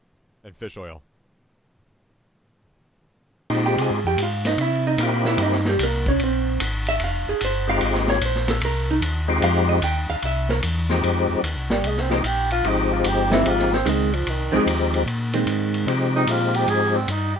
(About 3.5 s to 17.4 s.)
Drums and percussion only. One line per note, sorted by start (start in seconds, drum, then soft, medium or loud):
3.78 ride medium
4.18 hi-hat pedal medium
4.18 ride medium
4.45 snare soft
4.45 ride soft
4.58 ride medium
4.98 hi-hat pedal medium
4.98 ride medium
5.25 snare soft
5.38 ride medium
5.52 snare soft
5.65 snare soft
5.79 hi-hat pedal medium
5.79 ride medium
6.06 kick soft
6.19 ride medium
6.60 hi-hat pedal medium
6.60 ride medium
6.87 ride soft
7.00 ride medium
7.40 hi-hat pedal medium
7.40 ride medium
7.81 ride medium
7.94 snare soft
8.08 snare soft
8.21 hi-hat pedal medium
8.21 ride medium
8.35 snare soft
8.48 snare soft
8.48 ride soft
8.61 ride medium
9.02 hi-hat pedal medium
9.02 ride medium
9.42 ride medium
9.82 hi-hat pedal medium
9.82 ride medium
10.22 ride medium
10.49 snare soft
10.62 hi-hat pedal medium
10.62 ride medium
10.89 snare soft
11.03 ride medium
11.44 hi-hat pedal medium
11.44 ride medium
11.70 snare medium
11.84 ride medium
11.97 snare soft
12.10 snare soft
12.24 hi-hat pedal soft
12.24 ride medium
12.50 ride soft
12.64 ride medium
13.04 hi-hat pedal medium
13.04 ride medium
13.31 snare medium
13.46 ride medium
13.59 snare soft
13.73 snare soft
13.86 hi-hat pedal medium
13.86 ride medium
14.13 ride soft
14.27 ride medium
14.67 hi-hat pedal medium
14.67 ride medium
14.94 ride soft
15.07 ride medium
15.33 ride soft
15.47 hi-hat pedal medium
15.47 ride medium
15.74 ride soft
15.88 ride medium
16.27 hi-hat pedal medium
16.27 ride medium
16.54 ride soft
16.68 ride medium
17.08 hi-hat pedal medium
17.08 ride medium